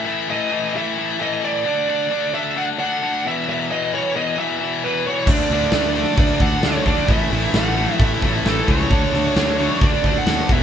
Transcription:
Already playing: E5
0.06 A2 E3 A3
0.28 A2 E3 A3 D#5
0.51 A2 E3 A3
0.74 A2 E3 A3 E5
0.97 A2 E3 A3
1.19 A2 E3 A3 D#5
1.43 A2 E3 A3 D5
1.65 D3 A3 D4
1.88 D3 A3 D4
2.11 D3 A3 D4
2.34 D3 A3 D4 E5
2.56 D3 A3 D4 F#5
2.78 D3 A3 D4 F#5
3.03 D3 A3 D4
3.25 E2 B2 E3 E5
3.48 E2 B2 E3 E5
3.71 E2 B2 E3 D#5
3.92 E2 B2 E3 C#5
4.15 E2 B2 E3 D#5
4.38 E2 B2 E3 E5
4.61 E2 B2 E3
4.84 E2 B2 E3 B4
5.07 E2 B2 E3 C#5
5.27 D2 D3 A3 D4 D5, kick, crash
5.49 D2 D3 A3 D4, snare, open hi-hat
5.72 D2 D3 A3 D4, snare, open hi-hat
5.95 D3 A3 D4, open hi-hat
6.17 D2 D3 A3 D4 D5, kick, open hi-hat
6.40 D2 D3 A3 D4 F#5, kick, open hi-hat
6.63 D2 D3 A3 D4 C#5, snare, open hi-hat
6.85 D2 D3 A3 D4 D5, kick, open hi-hat
7.07 A1 A2 E3 A3, kick, open hi-hat
7.12 E5
7.30 A1 A2 E3 A3, open hi-hat
7.54 A1 A2 E3 A3 F#5, snare, open hi-hat
7.75 A2 E3 A3, open hi-hat
7.99 A1 A2 E3 A3, kick, open hi-hat
8.03 E5
8.22 A1 A2 E3 A3, kick, open hi-hat
8.45 A1 A2 E3 A3, snare, open hi-hat
8.49 A4
8.68 C#2 A2 E3 A3 C#5, kick, open hi-hat
8.91 D2 D3 A3 D4, kick, open hi-hat
9.13 D2 D3 A3 D4, snare, open hi-hat
9.36 D2 D3 A3 D4, snare, open hi-hat
9.58 D3 A3 D4, open hi-hat
9.81 D2 D3 A3 D4 D5, kick, open hi-hat
10.03 D2 D3 A3 D4 D5, kick, open hi-hat
10.18 F#5
10.26 D#2 D3 A3 D4, snare, open hi-hat
10.49 E1 E2 B2 E3 E5, kick, open hi-hat

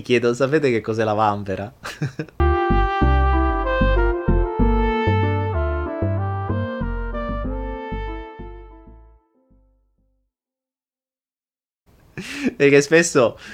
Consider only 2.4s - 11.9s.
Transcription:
Already playing: D2 G4
2.40 F4
2.70 G1
3.01 C2 D4
3.33 E4
3.50 G1
3.64 C5
3.81 G1
3.96 F4 A#4
4.28 F1 F4 A4
4.59 G1 A#3
5.07 G2
5.23 D4
5.54 D2 F4 E5
5.86 D4 E4
6.02 G2
6.18 G4
6.49 G2 A#3 C5
6.81 F1 A#4
7.13 A#3 D5
7.29 G1
7.44 G1 C4 A4
7.92 G1
8.07 E4
8.39 G1 F4
8.71 E4
8.87 A1
9.34 C4
9.51 G1
9.98 G1 C4

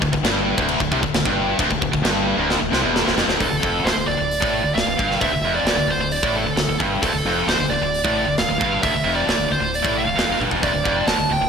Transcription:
0.01 D1 D2, kick
0.13 D1 D2, kick
0.23 G1 G2, snare, crash
0.57 D1 D2, kick
0.68 crash
0.80 D1 D2, kick
0.92 C2 C3, kick
1.03 D1 D2, kick
1.13 D1 D2, snare, crash
1.25 G1 G2, kick
1.59 D1 D2, kick, crash
1.71 D1 D2, kick
1.81 D1 D2, kick
1.93 D1 D2, kick
2.03 G1 G2, snare, crash
2.37 D1 D2
2.50 snare
2.60 D1 D2
2.70 C2 C3, snare
2.83 E1 E2
2.96 snare
3.05 D1 D2, snare
3.15 F1 F2, snare
3.27 D1 D2, snare
3.37 D1 D2, kick
3.41 A4, open hi-hat
3.49 D1 D2
3.60 F1 F2, kick
3.83 D1 D2 C5, snare, open hi-hat
3.95 D1 D2
4.06 D1 D2 D5
4.18 D1 D2
4.31 open hi-hat
4.41 A1 A2, kick
4.63 D1 D2
4.74 D1 D2 F5, snare, open hi-hat
4.86 D1 D2
4.97 G1 G2, kick
5.11 snare
5.21 D1 D2 E5, kick, open hi-hat
5.31 D1 D2
5.41 F1
5.45 F2
5.55 D5
5.63 D1, snare, open hi-hat
5.68 D2
5.75 D1
5.79 D2
5.86 D1
5.90 D2 C5
5.97 D1
6.01 D2
6.11 D5, open hi-hat
6.22 A1 A2, kick
6.36 A4
6.44 D1 D2
6.56 D1 D2, snare, open hi-hat
6.68 D1 D2
6.80 G1 G2, kick
7.02 D1 D2 A4, kick, open hi-hat
7.12 D1 D2
7.25 F1 F2
7.47 D1 D2 C5, snare, open hi-hat
7.59 D1 D2
7.69 D1 D2 D5
7.81 D1 D2
7.94 open hi-hat
8.04 A1 A2, kick
8.27 D1 D2
8.38 D1 D2 F5, snare, open hi-hat
8.49 D1 D2
8.61 G1 G2, kick
8.83 D1 D2 E5, kick, open hi-hat
8.93 D1 D2
9.04 F1 F2
9.16 D5
9.27 D1 D2, snare, open hi-hat
9.38 D1 D2
9.50 D1 D2 C5
9.60 D1 D2
9.74 D5, open hi-hat
9.83 A1 A2, kick
9.98 F5
10.05 D1 D2
10.17 E1 E2, snare, open hi-hat
10.29 F1 F2
10.40 G1 G2, high tom
10.51 F1 F2, floor tom
10.62 D1 D2 D5, kick, open hi-hat
10.74 D1 D2
10.85 F1 F2, kick
11.07 D1 D2 A5, snare, open hi-hat
11.18 D1 D2
11.29 D1 D2 G5
11.40 D1 D2

